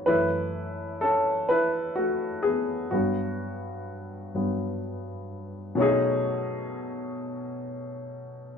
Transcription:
X:1
M:6/8
L:1/8
Q:3/8=42
K:Bdor
V:1 name="Grand piano"
[EB]2 [CA] [EB] [A,F] [B,G] | [B,F]4 z2 | [B,,F,A,C^DG]6 |]
V:2 name="Grand piano" clef=bass
[F,,E,A,] z4 z | [=G,,F,]3 [G,,F,B,] z2 | z6 |]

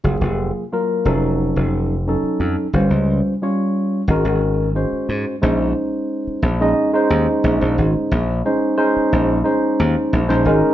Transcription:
X:1
M:4/4
L:1/16
Q:1/4=89
K:Bbm
V:1 name="Tine electric piano"
[G,B,FA]3 z [G,B,FB]2 [G,DE=A]4- [G,DEA] z [G,DEA]3 z | [=G,DFc]3 z [G,DFd]3 z [A,D_GB]3 z [A,DGc]3 z | [A,DEc]6 z [A,DEe]2 [A,DEc]6- [A,DEc] | z2 [A,DEc]2 [A,DEc]3 z [A,DEc]4 z [A,DEc] [A,DEB]2 |]
V:2 name="Slap bass" clef=bass
G,,, F,,,2 z3 F,,,3 F,,,4 z F,, z | =G,,, D,,2 z4 z A,,, A,,,4 z A,, z | B,,,2 z4 B,,,2 z2 E,, z B,,, B,,, A,,, z | B,,,2 z4 B,,,2 z2 E,, z B,,, B,,, A,,, z |]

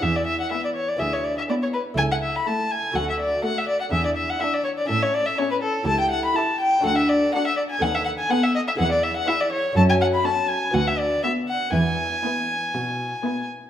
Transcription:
X:1
M:4/4
L:1/16
Q:1/4=123
K:Emix
V:1 name="Violin"
e d e f e d c d e c d e d c B2 | g f e b a2 g2 f e d2 f e d f | e d e f e d c d e c d e c B A2 | a =g f b a2 g2 f e d2 f e d ^g |
f e f g f e ^d e f =d e f e d c2 | a g f b a2 g2 f e d2 e2 f2 | g12- g2 z2 |]
V:2 name="Violin section"
z4 G4 z4 G4 | z4 A4 z4 A4 | z4 G4 z4 A4 | z4 A4 z4 A4 |
z4 B4 z4 B4 | z4 A4 z4 B4 | z4 B4 z4 B4 |]
V:3 name="Violin section"
z4 E4 z4 E4 | z4 E4 z4 F4 | z4 E4 z4 E4 | z4 =G4 z4 F4 |
z4 A4 z4 G4 | z4 F4 z4 F4 | z4 E4 z4 E4 |]
V:4 name="Lute"
[B,EG]8 [B,EG]8 | [A,EA]8 [A,FA]8 | [DEG]8 [CEA]8 | [E=GA]8 [DFA]8 |
[B,AB]8 [EGB]8 | [CFA]8 [B,FB]8 | [B,EB]16 |]
V:5 name="Lute" clef=bass
E,,4 z4 D,,4 z4 | z8 D,,4 z4 | E,,4 z4 A,,4 z4 | z8 D,,4 z4 |
^D,,4 z4 E,,4 z4 | F,,4 z4 D,,4 z4 | E,,4 z4 B,,4 z4 |]
V:6 name="Viola section"
z4 B,4 z4 B,4 | z4 A,4 z4 A,4 | z4 D4 z4 C4 | z4 E4 z4 D4 |
z4 B,4 z4 E4 | z4 C4 z4 B,4 | z4 B,4 z4 B,4 |]
V:7 name="Cello section" clef=bass
E,,4 z4 D,,4 z4 | C,,4 z4 D,,4 z4 | E,,4 z4 A,,4 z4 | C,,4 z4 D,,4 z4 |
^D,,4 z4 E,,4 z4 | F,,4 z4 D,,4 z4 | E,,4 z4 B,,4 z4 |]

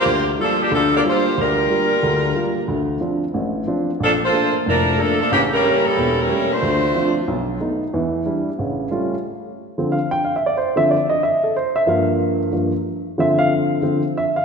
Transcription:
X:1
M:4/4
L:1/8
Q:"Swing" 1/4=183
K:Dm
V:1 name="Saxophone section"
[B,FGc] z [F,B,DA] [F,B,DG] [F,B,DA] [B,FGd] [B,FGc]2 | [G,DFB]8 | z8 | [F,B,DA] [B,FAc]2 z [F,DAB]2 [F,B,DA] [F,B,DA] |
[E,B,^CG] [G,CEB]2 [G,CEA]2 [G,CEB]2 [A,DF=c]- | [A,DFc]3 z4 z | z8 | z8 |
z8 | z8 | z8 |]
V:2 name="Upright piano"
z8 | z8 | z8 | z8 |
z8 | z8 | z8 | z4 f g (3f e d |
c e d _e =e A c e | f3 z4 z | e f z4 e f |]
V:3 name="Upright piano" clef=bass
D,,2 [G,B,F] z [D,,D,]2 [G,B,F] z | D,,2 [G,B,F] z [D,,D,]2 [G,B,F] z | D,,2 [F,CD] z [A,,,A,,]2 [F,CD] z | B,,,2 [A,B,D] z [F,,,A,,]2 [A,B,D] z |
[A,,,^C,]2 [G,A,B,^C] z [E,,,E,,]2 [G,A,B,C] z | D,,2 [F,CD] z =B,,,2 [A,=B,^D] z | [E,,E,]2 [G,DE] z [A,,,^C,]2 [G,A,^C^E] z | z3 [D,F,C] z4 |
z [D,F,C] z6 | [G,,F,B,]4 [G,,F,B,] z3 | [D,F,C]4 [D,F,C] z3 |]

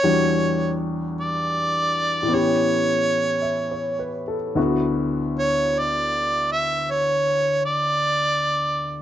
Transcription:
X:1
M:4/4
L:1/16
Q:"Swing" 1/4=53
K:Dphr
V:1 name="Harmonica"
_d2 z2 =d4 ^c6 z2 | z2 _d2 =d2 =e2 _d2 =d6 |]
V:2 name="Grand piano"
z12 =e ^c =B A | z16 |]
V:3 name="Grand piano"
[=E,,=E,G,D_G]8 [A,,E,=B,^C=G]8 | [D,,D,=B,=E^F]16 |]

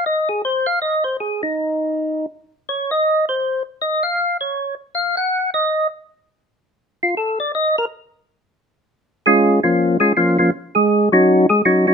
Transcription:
X:1
M:4/4
L:1/8
Q:"Swing" 1/4=161
K:Bbm
V:1 name="Tonewheel organ"
e A c f e c A E- | E4 z2 d e- | e c2 z e f2 d- | d z f g2 e2 z |
z4 z F =A =d | e B z6 | z [A,DFA]2 [F,B,DF]2 [A,DFA] [F,B,DF] [F,B,DF] | z [A,A]2 [G,DEG]2 [A,A] [G,DEG] [G,DEG] |]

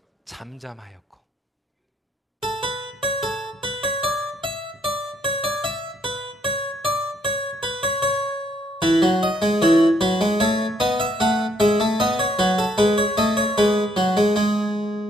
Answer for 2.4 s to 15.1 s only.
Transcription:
X:1
M:4/4
L:1/16
Q:1/4=76
K:A
V:1 name="Harpsichord"
A B2 c A2 B c d2 e2 d2 c d | e2 B2 c2 d2 c2 B c c4 | B2 ^d2 c2 B2 c2 d e f2 e2 | ^d c B A B c d c B8 |]
V:2 name="Harpsichord" clef=bass
z16 | z16 | E, F,2 G, E,2 F, G, A,2 B,2 A,2 G, A, | B,2 F,2 G,2 A,2 G,2 F, G, G,4 |]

